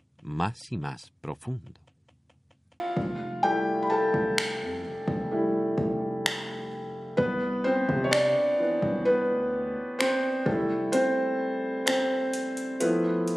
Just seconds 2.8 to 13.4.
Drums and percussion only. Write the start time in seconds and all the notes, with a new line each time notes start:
2.97 kick
4.14 kick
4.38 finger snap
5.08 kick
5.78 kick
6.26 finger snap
7.18 kick
7.89 kick
8.13 finger snap
8.82 kick
10.01 finger snap
10.46 kick
10.93 closed hi-hat
11.87 finger snap, closed hi-hat
12.33 closed hi-hat
12.57 closed hi-hat
12.81 closed hi-hat
13.28 closed hi-hat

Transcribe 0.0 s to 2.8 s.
Más y más profundo.